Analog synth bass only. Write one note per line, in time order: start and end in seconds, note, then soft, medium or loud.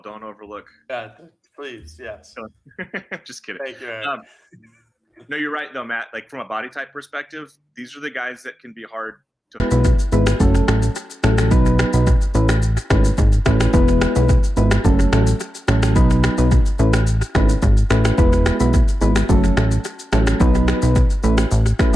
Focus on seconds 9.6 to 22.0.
9.71 9.93 B1 medium
10.12 10.34 G#1 medium
10.40 10.62 F#1 loud
10.68 10.89 A1 medium
11.23 11.53 A1 loud
11.51 11.84 B1 loud
11.93 12.15 B1 medium
12.35 12.78 A1 loud
12.90 13.12 G#1 medium
13.18 13.39 G#1 medium
13.46 13.67 A1 medium
13.74 14.06 E1 loud
14.16 14.37 B1 medium
14.57 14.78 G#1 medium
14.85 15.06 F#1 loud
15.12 15.34 A1 medium
15.68 15.97 A1 loud
15.96 16.29 B1 loud
16.38 16.60 B1 medium
16.79 17.22 A1 loud
17.35 17.56 G#1 medium
17.62 17.84 G#1 medium
17.90 18.12 A1 medium
18.18 18.51 E1 loud
18.60 18.82 B1 medium
19.01 19.23 G#1 medium
19.29 19.51 F#1 loud
19.57 19.78 A1 medium
20.12 20.34 A1 loud
20.40 20.73 B1 loud
20.82 21.04 B1 medium
21.24 21.45 A1 loud
21.51 21.73 A1 loud